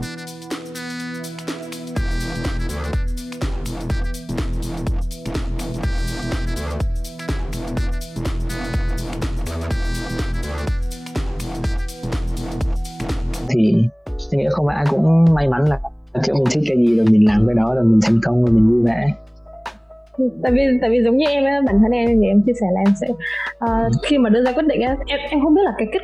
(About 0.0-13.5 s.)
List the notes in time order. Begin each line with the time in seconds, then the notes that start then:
Already playing: E3 B3 B4 F#5
0.03 D4, closed hi-hat, cabasa
0.17 D4, cabasa
0.27 open hi-hat, cabasa
0.42 closed hi-hat, cabasa
0.51 snare, closed hi-hat, cabasa
0.65 cabasa
0.75 B3, open hi-hat, cabasa
0.90 closed hi-hat, cabasa
0.99 closed hi-hat, swell, cabasa
1.14 cabasa
1.24 open hi-hat, cabasa
1.39 finger snap, closed hi-hat, cabasa
1.48 snare, closed hi-hat, cabasa
1.62 cabasa
1.72 finger snap, open hi-hat, cabasa
1.87 closed hi-hat, cabasa
1.96 E1 G4 E5, kick, closed hi-hat, cabasa
2.11 cabasa
2.20 open hi-hat, cabasa
2.35 E1, closed hi-hat, cabasa
2.44 kick, snare, closed hi-hat, cabasa
2.60 E4, cabasa
2.69 D2 E4, open hi-hat, cabasa
2.84 D4, closed hi-hat, cabasa
2.93 D4, kick, closed hi-hat, cabasa
3.08 cabasa
3.17 open hi-hat, cabasa
3.32 finger snap, closed hi-hat, cabasa
3.42 G1, kick, snare, closed hi-hat, cabasa
3.66 E1, finger snap, open hi-hat, cabasa
3.80 closed hi-hat, cabasa
3.90 G4, kick, closed hi-hat, cabasa
4.04 G4, cabasa
4.14 open hi-hat, cabasa
4.29 E1, closed hi-hat, cabasa
4.38 kick, snare, closed hi-hat, cabasa
4.53 cabasa
4.62 E1, open hi-hat, cabasa
4.77 closed hi-hat, cabasa
4.87 kick, closed hi-hat, cabasa
5.02 cabasa
5.11 open hi-hat, cabasa
5.26 E1, finger snap, closed hi-hat, cabasa
5.34 kick, snare, closed hi-hat, cabasa
5.50 E1
5.59 finger snap, open hi-hat, cabasa
5.74 E1, closed hi-hat, cabasa
5.83 E1 G4, kick, closed hi-hat, cabasa
5.98 cabasa
6.07 open hi-hat, cabasa
6.22 E1, closed hi-hat, cabasa
6.32 kick, snare, closed hi-hat, cabasa
6.47 E4, cabasa
6.56 D2 E4, open hi-hat, cabasa
6.70 closed hi-hat, cabasa
6.80 kick, closed hi-hat, cabasa
6.95 cabasa
7.04 open hi-hat, cabasa
7.19 E4, finger snap, closed hi-hat, cabasa
7.29 G1 E4, kick, snare, closed hi-hat, cabasa
7.53 E1, finger snap, open hi-hat, cabasa
7.67 closed hi-hat, cabasa
7.77 D4, kick, closed hi-hat, cabasa
7.92 D4, cabasa
8.01 open hi-hat, cabasa
8.16 E1, closed hi-hat, cabasa
8.25 kick, snare, closed hi-hat, cabasa
8.40 cabasa
8.50 E1 B3, open hi-hat, cabasa
8.65 closed hi-hat, cabasa
8.73 E1, kick, closed hi-hat, cabasa
8.88 cabasa
8.98 E1, open hi-hat, cabasa
9.13 finger snap, closed hi-hat, cabasa
9.22 E1, kick, snare, closed hi-hat, cabasa
9.37 cabasa
9.46 E2, finger snap, open hi-hat, cabasa
9.61 closed hi-hat, cabasa
9.71 E1 G4 F#5, kick, closed hi-hat, ride, cabasa
9.85 cabasa
9.94 open hi-hat, ride, cabasa
10.09 E1, closed hi-hat, cabasa
10.19 kick, snare, closed hi-hat, ride, cabasa
10.34 E4, cabasa
10.43 D2 E4, open hi-hat, ride, cabasa
10.58 D4, closed hi-hat, cabasa
10.67 D4, kick, closed hi-hat, ride, cabasa
10.82 cabasa
10.91 open hi-hat, ride, cabasa
11.06 finger snap, closed hi-hat, cabasa
11.16 G1, kick, snare, closed hi-hat, ride, cabasa
11.40 E1, finger snap, open hi-hat, ride, cabasa
11.55 closed hi-hat, cabasa
11.64 G4, kick, closed hi-hat, ride, cabasa
11.78 G4, cabasa
11.88 open hi-hat, ride, cabasa
12.03 E1, closed hi-hat, cabasa
12.12 kick, snare, closed hi-hat, ride, cabasa
12.27 cabasa
12.37 E1, open hi-hat, ride, cabasa
12.51 closed hi-hat, cabasa
12.61 kick, closed hi-hat, ride, cabasa
12.76 cabasa
12.85 open hi-hat, ride, cabasa
12.99 E1, finger snap, closed hi-hat, cabasa
13.09 kick, snare, closed hi-hat, ride, cabasa
13.24 E1
13.34 finger snap, open hi-hat, ride, cabasa